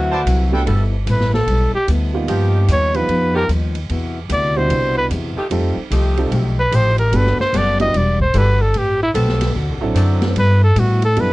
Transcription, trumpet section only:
0.12 0.22 E4 medium
0.12 0.22 C5 medium
0.12 0.21 D5 medium
0.12 0.22 A5 medium
0.52 0.62 E4 medium
0.52 0.62 A4 medium
0.52 0.62 B4 medium
0.52 0.62 G5 medium

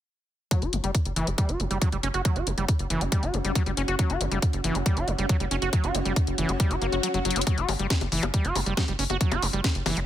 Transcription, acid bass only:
0.51 0.64 F#3 medium
0.62 0.74 F#4 medium
0.73 0.78 E3 medium
0.84 0.91 G3 medium
1.16 1.29 E3 loud
1.27 1.30 A#3 medium
1.38 1.50 G3 medium
1.49 1.61 F#4 medium
1.60 1.65 E3 medium
1.71 1.78 G3 medium
1.82 1.89 F#3 loud
1.92 1.97 G3 medium
2.03 2.08 C#4 loud
2.14 2.22 F#4 medium
2.25 2.37 F#3 medium
2.36 2.48 F#4 medium
2.47 2.52 E3 medium
2.58 2.65 G3 medium
2.90 3.03 E3 loud
3.01 3.04 A#3 medium
3.12 3.24 G3 medium
3.23 3.35 F#4 medium
3.34 3.39 E3 medium
3.45 3.52 G3 medium
3.55 3.63 F#3 loud
3.66 3.71 G3 medium
3.77 3.82 C#4 loud
3.88 3.96 F#4 medium
3.99 4.11 F#3 medium
4.10 4.22 F#4 medium
4.21 4.26 E3 medium
4.32 4.39 G3 medium
4.64 4.76 E3 loud
4.75 4.78 A#3 medium
4.86 4.98 G3 medium
4.97 5.09 F#4 medium
5.08 5.13 E3 medium
5.19 5.26 G3 medium
5.29 5.37 F#3 loud
5.40 5.45 G3 medium
5.51 5.56 C#4 loud
5.62 5.69 F#4 medium
5.73 5.85 F#3 medium
5.84 5.96 F#4 medium
5.95 6.00 E3 medium
6.05 6.13 G3 medium
6.38 6.50 E3 loud
6.49 6.52 A#3 medium
6.60 6.72 G3 medium
6.71 6.76 F#4 medium
6.82 6.87 A#3 medium
6.92 6.95 F#4 medium
7.03 7.08 F#3 medium
7.14 7.19 F#3 loud
7.25 7.37 F#3 loud
7.36 7.41 C#4 loud
7.47 7.59 F#3 medium
7.58 7.70 F#4 medium
7.69 7.73 E3 medium
7.79 7.87 G3 medium
8.12 8.24 E3 loud
8.23 8.26 A#3 medium
8.34 8.46 G3 medium
8.45 8.57 F#4 medium
8.55 8.60 E3 medium
8.66 8.74 G3 medium
8.77 8.85 F#3 loud
8.88 8.93 G3 medium
8.99 9.04 C#4 loud
9.10 9.17 F#4 medium
9.21 9.33 F#3 medium
9.32 9.44 F#4 medium
9.42 9.47 E3 medium
9.53 9.61 G3 medium
9.86 9.98 E3 loud
9.97 10.00 A#3 medium

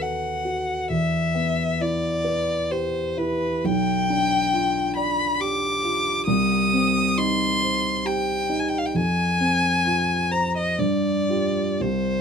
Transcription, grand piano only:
0.00 0.86 D#2 soft
0.00 0.92 B3 soft
0.00 0.45 F#4 soft
0.00 0.72 A4 soft
0.00 0.26 B4 soft
0.45 0.90 F#4 soft
0.90 3.60 E2 soft
1.34 2.06 B3 soft
1.80 2.52 E4 soft
2.24 2.98 B4 soft
2.71 3.46 G4 soft
3.17 3.64 E4 soft
3.65 6.24 B1 soft
4.10 4.79 D4 soft
4.53 5.22 F4 soft
4.96 5.66 D5 soft
5.40 6.10 G4 soft
5.84 6.28 F4 soft
6.27 8.91 C2 soft
6.73 7.44 C4 soft
7.18 7.89 D#4 soft
7.62 8.33 C5 soft
8.05 8.76 G4 soft
8.49 8.94 D#4 soft
8.95 10.75 F2 soft
9.40 10.13 C4 soft
9.85 10.60 F4 soft
10.31 10.79 C5 soft
10.79 11.78 G2 soft
11.29 11.77 F4 soft
11.29 11.77 G4 soft
11.81 12.20 C2 soft

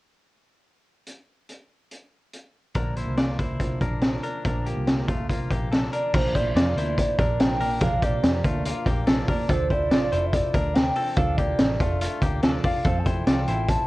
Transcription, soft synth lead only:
5.93 6.16 D5 medium
6.15 6.37 C5 medium
6.35 6.98 D5 medium
6.99 7.42 D5 medium
7.40 7.82 G5 loud
7.83 8.05 F5 loud
8.03 8.66 D5 medium
9.28 9.51 D5 medium
9.50 9.73 C5 medium
9.72 10.26 D5 medium
10.26 10.34 E5 medium
10.33 10.75 D5 medium
10.74 11.16 G5 loud
11.17 11.38 F5 loud
11.37 12.00 D5 medium
12.65 13.00 F5 medium
12.99 13.07 A5 medium
13.06 13.70 G5 loud
13.69 13.87 A5 loud

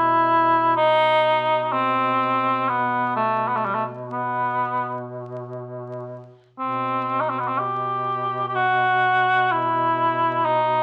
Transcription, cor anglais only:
0.00 0.76 E4 loud
0.77 1.63 D#4 loud
1.63 1.74 D#4 medium
1.72 2.70 C4 medium
2.69 3.15 B3 medium
3.16 3.49 A3 medium
3.48 3.58 B3 medium
3.56 3.67 A3 soft
3.65 3.76 G3 medium
3.75 3.84 A3 medium
4.12 5.07 B3 medium
6.59 7.22 C4 medium
7.21 7.32 D#4 medium
7.30 7.41 C4 medium
7.40 7.49 B3 medium
7.48 7.60 C4 medium
7.59 8.48 G4 medium
8.49 8.57 G4 medium
8.55 9.53 F#4 medium
9.52 10.47 E4 medium
10.45 10.82 D#4 medium

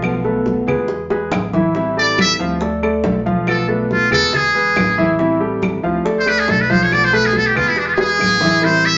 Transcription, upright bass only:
0.00 0.62 B1 loud
0.67 1.28 E2 medium
1.32 2.33 A1 medium
2.40 3.01 D2 medium
3.04 4.06 B1 medium
4.11 4.72 E2 medium
4.76 5.78 A1 loud
5.84 6.44 D2 medium
6.49 7.50 B1 medium
7.56 8.16 E2 medium
8.20 8.97 A1 medium

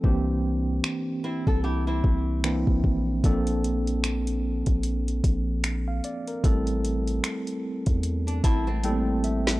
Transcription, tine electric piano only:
0.04 1.36 E3 medium
0.04 1.36 A#3 medium
0.04 1.37 C4 medium
0.04 1.37 D4 medium
0.04 1.37 G4 medium
2.44 3.12 E3 medium
2.44 3.12 A#3 medium
2.44 3.12 C4 medium
2.44 3.12 D4 medium
2.44 3.12 E4 medium
3.24 4.56 F3 medium
3.24 4.57 A#3 medium
3.24 4.57 C4 medium
3.24 4.57 D4 medium
3.24 4.57 A4 medium
5.88 6.03 F5 medium
6.05 6.26 D5 medium
6.28 6.65 A#4 medium
6.44 7.76 G3 medium
6.44 7.76 A3 medium
6.44 7.77 C4 medium
6.44 7.77 E4 medium
6.44 7.77 A4 medium
8.44 8.81 A5 medium
8.84 9.51 G3 medium
8.84 9.52 A3 medium
8.84 8.92 A#3 medium
8.84 9.52 E4 medium
8.84 9.52 A4 medium
8.84 9.21 G5 medium
8.91 9.55 C4 medium
9.24 9.60 E5 medium

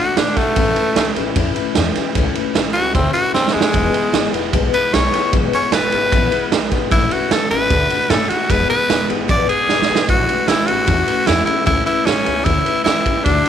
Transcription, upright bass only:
0.18 0.33 A2 medium
0.37 0.53 B2 loud
0.57 0.72 A1 medium
0.77 muted upright bass stroke medium
0.96 1.12 C#2 loud
1.17 1.32 A1 loud
1.36 1.52 E2 loud
1.56 muted upright bass stroke medium
1.77 1.92 E2 loud
1.97 muted upright bass stroke medium
2.15 2.31 C#2 medium
2.36 muted upright bass stroke medium
2.56 2.72 A1 medium
2.77 2.92 C#2 medium
2.95 3.11 D2 loud
3.15 muted upright bass stroke medium
3.35 3.50 E2 medium
3.55 3.71 F#2 loud
3.74 3.90 E1 medium
3.94 muted upright bass stroke medium
4.14 4.30 G#1 medium
4.33 4.49 E1 medium
4.53 4.69 B1 medium
4.94 5.10 B1 medium
5.14 muted upright bass stroke medium
5.33 5.49 G#1 loud
5.53 muted upright bass stroke medium
5.73 5.89 E1 loud
5.93 6.09 G#1 medium
6.13 6.28 A1 medium
6.52 6.68 B1 medium
6.72 6.88 G#1 loud
6.92 7.08 A1 loud
7.11 muted upright bass stroke medium
7.31 7.47 C#2 medium
7.51 7.67 A1 medium
7.71 7.87 D2 loud
7.91 muted upright bass stroke medium
8.10 8.26 A2 medium
8.30 muted upright bass stroke medium
8.50 8.66 E1 medium
8.70 muted upright bass stroke medium
8.90 9.06 E1 loud
9.10 9.26 G#1 medium
9.29 9.45 A1 medium
9.50 muted upright bass stroke medium
9.70 9.86 B1 loud
9.89 10.05 D2 loud
10.09 10.25 A1 medium
10.29 muted upright bass stroke medium
10.50 10.65 C#2 loud
10.69 10.85 A1 medium
10.88 11.04 E2 medium
11.09 muted upright bass stroke medium
11.29 11.44 E2 medium
11.48 muted upright bass stroke medium
11.67 11.83 C#2 medium
11.87 muted upright bass stroke medium
12.07 12.22 A1 loud
12.27 12.42 C#2 medium
12.46 12.62 D2 loud
12.86 13.02 E2 medium
13.06 13.22 F#2 medium
13.26 13.42 D2 medium

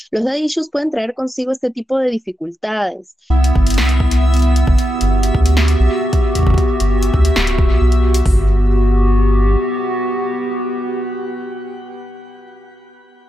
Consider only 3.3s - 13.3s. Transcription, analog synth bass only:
3.30 3.52 C2 medium
3.56 3.79 G1 medium
3.78 4.64 C2 medium
4.67 4.76 G1 loud
5.01 5.31 G1 medium
5.35 5.76 D2 loud
5.79 5.88 B1 medium
6.47 6.56 G1 medium
6.80 7.10 G1 medium
7.14 7.32 D2 medium
7.36 7.71 D1 medium
7.70 7.79 B1 medium
7.81 8.22 B1 medium
8.26 9.56 G1 medium

